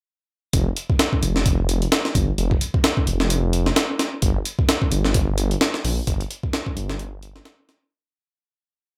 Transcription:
0.53 0.69 F1 loud
0.53 kick loud
0.53 closed hi-hat medium
0.77 closed hi-hat medium
0.90 kick medium
0.99 snare loud
0.99 closed hi-hat medium
1.13 kick medium
1.23 1.86 F1 medium
1.23 closed hi-hat medium
1.36 snare soft
1.46 kick loud
1.46 closed hi-hat medium
1.69 closed hi-hat medium
1.82 closed hi-hat soft
1.92 snare loud
1.92 closed hi-hat medium
2.05 snare soft
2.15 2.31 G1 medium
2.15 kick medium
2.15 closed hi-hat medium
2.38 2.54 F1 loud
2.38 closed hi-hat medium
2.51 kick medium
2.61 closed hi-hat medium
2.74 kick medium
2.84 snare loud
2.84 closed hi-hat medium
2.97 kick medium
3.07 3.71 F1 medium
3.07 closed hi-hat medium
3.20 snare medium
3.30 closed hi-hat medium
3.53 closed hi-hat medium
3.66 snare soft
3.76 snare loud
3.76 closed hi-hat medium
3.99 snare medium
3.99 closed hi-hat medium
4.22 4.38 G1 loud
4.22 kick loud
4.22 closed hi-hat medium
4.45 closed hi-hat medium
4.59 kick medium
4.69 snare loud
4.69 closed hi-hat medium
4.82 kick medium
4.92 5.55 G1 medium
4.92 closed hi-hat medium
5.05 snare soft
5.14 kick loud
5.14 closed hi-hat medium
5.38 closed hi-hat medium
5.51 closed hi-hat soft
5.61 snare loud
5.61 closed hi-hat medium
5.74 snare soft
5.84 6.00 A#1 medium
5.84 open hi-hat medium
6.07 6.23 G1 loud
6.07 kick loud
6.07 closed hi-hat medium
6.21 closed hi-hat soft
6.31 closed hi-hat medium
6.43 kick medium
6.53 snare loud
6.53 closed hi-hat medium
6.66 kick loud
6.76 7.40 G1 medium
6.76 closed hi-hat medium
6.90 snare medium
6.99 closed hi-hat medium
7.23 closed hi-hat medium
7.36 snare soft
7.45 snare loud
7.45 closed hi-hat medium
7.69 snare medium
7.69 closed hi-hat medium

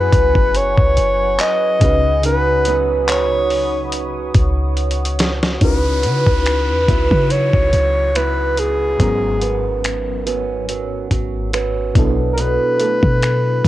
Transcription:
0.00 0.10 F#2 loud
0.00 1.77 F#3 medium
0.00 2.36 F#3 medium
0.00 2.27 B3 medium
0.00 1.77 C#4 medium
0.00 1.78 E4 medium
0.00 1.91 E4 medium
0.00 1.78 G#4 medium
0.00 2.69 G#4 medium
0.00 0.58 B4 medium
0.00 1.78 B4 medium
0.00 1.79 B4 medium
0.00 5.58 F#5 medium
0.00 1.78 G#5 medium
0.13 0.35 C#2 loud
0.13 kick loud
0.13 closed hi-hat medium
0.35 0.76 F#1 loud
0.35 kick loud
0.55 1.42 C#5 loud
0.55 closed hi-hat medium
0.78 0.96 C#2 loud
0.78 kick medium
0.97 1.38 F#1 loud
0.97 closed hi-hat medium
1.39 2.24 D#5 loud
1.39 clap loud
1.39 closed hi-hat medium
1.80 4.31 C#2 loud
1.80 5.15 C#3 medium
1.80 2.22 C#3 medium
1.80 5.15 C#4 medium
1.80 5.16 D#4 medium
1.80 5.16 F#4 medium
1.80 5.58 C#5 medium
1.80 3.49 B5 medium
1.80 5.58 D#6 medium
1.80 kick loud
1.80 closed hi-hat medium
1.85 5.17 B4 medium
2.23 5.60 C#3 medium
2.23 2.67 D#4 medium
2.23 2.79 B4 loud
2.23 closed hi-hat medium
2.65 6.16 F#3 medium
2.65 6.04 B3 medium
2.65 6.17 D#4 medium
2.65 closed hi-hat medium
3.08 3.89 C#5 medium
3.08 clap loud
3.08 closed hi-hat medium
3.50 5.60 C#6 medium
3.50 open hi-hat soft
3.92 closed hi-hat medium
4.35 5.58 C#2 loud
4.35 kick loud
4.35 closed hi-hat medium
4.77 closed hi-hat soft
4.91 closed hi-hat soft
5.05 closed hi-hat medium
5.19 snare loud
5.19 closed hi-hat medium
5.43 snare medium
5.60 6.06 C#2 loud
5.60 8.95 C#3 medium
5.60 9.00 C#3 medium
5.60 8.95 C#4 medium
5.60 8.96 D#4 medium
5.60 8.96 E4 medium
5.60 8.97 F#4 medium
5.60 7.33 B4 loud
5.60 kick loud
5.60 closed hi-hat medium
5.60 downlifter medium
5.65 8.97 B4 medium
6.03 6.26 C#3 loud
6.03 6.89 B3 medium
6.03 closed hi-hat medium
6.26 6.71 C#2 loud
6.26 kick medium
6.46 finger snap loud
6.46 closed hi-hat medium
6.70 6.88 E2 loud
6.88 7.10 C#2 loud
6.88 7.30 F#3 medium
6.88 8.15 B3 medium
6.88 8.15 E4 medium
6.88 kick medium
6.88 closed hi-hat medium
7.11 7.52 C#3 loud
7.11 kick medium
7.30 7.73 F#3 medium
7.30 8.18 C#5 loud
7.30 closed hi-hat medium
7.53 7.72 C#2 medium
7.53 kick medium
7.73 8.96 C#2 loud
7.73 8.15 F#3 medium
7.73 closed hi-hat medium
8.15 10.26 F#3 medium
8.15 9.41 B3 medium
8.15 9.09 E4 medium
8.15 8.60 B4 loud
8.15 finger snap loud
8.15 closed hi-hat medium
8.57 9.85 G#4 medium
8.57 closed hi-hat medium
8.98 11.07 G#1 loud
8.98 11.91 G#2 medium
8.98 11.95 G#2 medium
8.98 11.91 F#3 medium
8.98 11.92 B3 medium
8.98 11.92 C#4 medium
8.98 kick loud
8.98 closed hi-hat medium
9.03 11.93 A#4 medium
9.42 10.26 B3 medium
9.42 closed hi-hat medium
9.84 finger snap loud
9.84 closed hi-hat medium
10.26 10.68 F#3 medium
10.26 11.53 B3 medium
10.26 11.54 C#4 medium
10.26 closed hi-hat medium
10.68 11.11 F#3 medium
10.68 closed hi-hat medium
11.11 11.92 G#1 loud
11.11 11.53 F#3 medium
11.11 kick medium
11.11 closed hi-hat medium
11.53 13.64 F#3 medium
11.53 12.80 B3 medium
11.53 12.41 C#4 medium
11.53 finger snap loud
11.53 closed hi-hat medium
11.94 12.58 B1 loud
11.94 13.67 B2 medium
11.94 12.36 B2 medium
11.94 13.67 F#3 medium
11.94 13.67 B3 medium
11.94 13.67 D4 medium
11.94 13.67 E4 medium
11.94 kick loud
11.94 closed hi-hat medium
11.99 13.67 A4 medium
12.33 12.41 A#4 medium
12.38 13.67 B2 medium
12.38 13.67 B4 medium
12.38 closed hi-hat medium
12.80 13.65 A3 medium
12.80 closed hi-hat medium
13.03 13.62 B2 loud
13.03 kick medium
13.22 finger snap loud
13.22 closed hi-hat medium

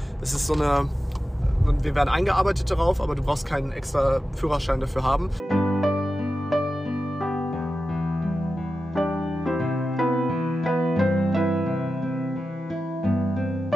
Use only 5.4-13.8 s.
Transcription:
5.40 5.52 G4 medium
5.49 7.50 G2 medium
5.49 5.82 D3 medium
5.49 6.18 B3 medium
5.49 6.49 D4 medium
5.49 7.20 D4 medium
5.49 9.02 G4 medium
5.49 5.82 B4 medium
5.83 6.49 D3 soft
5.83 6.48 D5 medium
6.19 6.85 B3 soft
6.51 7.54 D3 medium
6.51 7.22 D5 medium
6.85 8.22 B3 soft
7.21 8.89 B3 soft
7.21 7.51 D4 soft
7.21 8.88 G4 medium
7.53 9.60 E2 medium
7.89 8.56 E3 medium
8.22 8.91 G3 soft
8.57 9.57 E3 soft
8.93 10.95 G3 soft
8.93 9.42 D4 soft
8.93 9.42 G4 soft
8.93 9.43 D5 medium
9.46 9.93 C4 soft
9.46 9.93 E4 soft
9.46 9.93 G4 soft
9.46 9.98 C5 medium
9.60 10.29 C3 medium
9.98 10.62 B3 medium
9.98 10.62 E4 medium
9.98 10.62 B4 medium
10.29 12.36 E3 medium
10.63 10.97 B3 medium
10.63 12.69 E4 medium
10.63 11.00 B4 medium
10.96 11.62 G2 medium
10.96 13.04 G3 medium
10.96 11.34 C5 medium
11.01 11.31 C4 medium
11.32 11.63 C4 medium
11.32 12.67 B4 medium
11.32 12.66 E5 medium
11.36 12.67 E4 medium
11.66 12.35 C3 medium
12.02 13.35 C4 medium
12.36 13.75 E3 medium
12.70 13.75 E4 medium
13.03 13.68 G2 medium
13.03 13.75 B3 medium
13.36 13.67 C4 medium
13.72 13.75 B2 medium

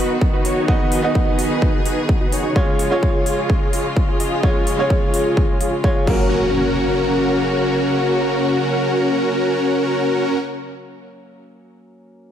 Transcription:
0.00 2.52 D#3 medium
0.00 0.68 B3 medium
0.00 2.52 B3 medium
0.00 0.11 D#4 medium
0.00 0.68 D#4 medium
0.00 0.11 F#4 medium
0.00 0.64 F#4 medium
0.00 0.69 F#4 medium
0.00 0.11 B4 loud
0.00 0.69 D#5 medium
0.21 kick loud
0.33 0.43 D#4 medium
0.33 0.43 F#4 medium
0.33 0.43 B4 medium
0.45 0.66 D#4 medium
0.45 0.66 F#4 medium
0.45 0.66 C#5 medium
0.45 open hi-hat medium
0.68 1.00 B3 medium
0.68 1.01 D#4 medium
0.68 1.01 F#4 medium
0.68 2.54 G#4 medium
0.68 1.01 B4 medium
0.68 1.01 D#5 medium
0.68 kick loud
0.92 open hi-hat loud
1.02 2.52 B3 medium
1.02 2.53 D#4 medium
1.02 1.48 D#4 medium
1.02 1.48 F#4 medium
1.02 2.53 F#4 medium
1.02 1.48 B4 medium
1.02 2.54 D#5 medium
1.15 kick loud
1.39 open hi-hat medium
1.50 1.83 D#4 medium
1.50 1.83 F#4 medium
1.50 1.83 B4 medium
1.62 kick loud
1.86 1.98 D#4 medium
1.86 1.98 F#4 medium
1.86 1.98 B4 loud
1.86 open hi-hat medium
2.09 kick loud
2.21 2.31 D#4 medium
2.21 2.31 F#4 medium
2.21 2.31 B4 medium
2.32 2.53 D#4 medium
2.32 2.53 F#4 medium
2.32 2.53 C#5 medium
2.32 open hi-hat medium
2.55 6.04 C#3 medium
2.55 2.88 G#3 medium
2.55 6.04 G#3 medium
2.55 2.88 C#4 medium
2.55 2.88 F4 medium
2.55 6.04 F4 medium
2.55 2.88 F4 medium
2.55 2.88 G#4 medium
2.55 2.88 C#5 medium
2.55 2.89 C#5 medium
2.55 kick loud
2.79 open hi-hat medium
2.90 4.40 G#3 medium
2.90 4.40 C#4 medium
2.90 3.35 F4 medium
2.90 4.41 F4 medium
2.90 3.35 G#4 medium
2.90 3.35 C#5 medium
2.90 4.41 C#5 medium
3.03 kick loud
3.26 open hi-hat medium
3.38 3.70 F4 medium
3.38 3.70 G#4 medium
3.38 3.70 C#5 medium
3.50 kick loud
3.73 3.86 F4 medium
3.73 3.86 G#4 medium
3.73 3.86 C#5 loud
3.73 open hi-hat medium
3.96 kick loud
4.08 4.18 F4 medium
4.08 4.18 G#4 medium
4.08 4.18 C#5 medium
4.20 4.41 F4 medium
4.20 4.41 G#4 medium
4.20 4.41 D#5 medium
4.20 open hi-hat medium
4.43 4.75 G#3 medium
4.43 4.76 C#4 medium
4.43 4.76 F4 medium
4.43 4.76 G#4 medium
4.43 4.76 C#5 medium
4.43 kick loud
4.67 open hi-hat medium
4.77 5.81 G#3 medium
4.77 5.81 C#4 medium
4.77 5.23 F4 medium
4.77 5.82 F4 medium
4.77 5.23 G#4 medium
4.77 5.23 C#5 medium
4.77 5.82 C#5 medium
4.90 kick loud
5.14 open hi-hat medium
5.25 5.58 F4 medium
5.25 5.58 G#4 medium
5.25 5.58 C#5 medium
5.37 kick loud
5.61 5.73 F4 medium
5.61 5.73 G#4 medium
5.61 5.73 C#5 medium
5.61 open hi-hat medium
5.83 6.07 G#3 medium
5.83 6.07 C#4 medium
5.83 6.08 F4 medium
5.83 6.08 C#5 medium
5.83 kick loud
5.96 6.06 F4 medium
5.96 6.06 G#4 medium
5.96 6.06 C#5 medium
6.06 10.38 C#3 medium
6.06 10.36 F#3 medium
6.06 10.38 A#3 medium
6.06 10.38 C#4 medium
6.06 10.39 C#4 medium
6.06 10.38 F#4 medium
6.06 10.38 A#4 medium
6.06 10.40 A#4 medium
6.06 kick loud
6.06 crash medium
6.06 impact medium

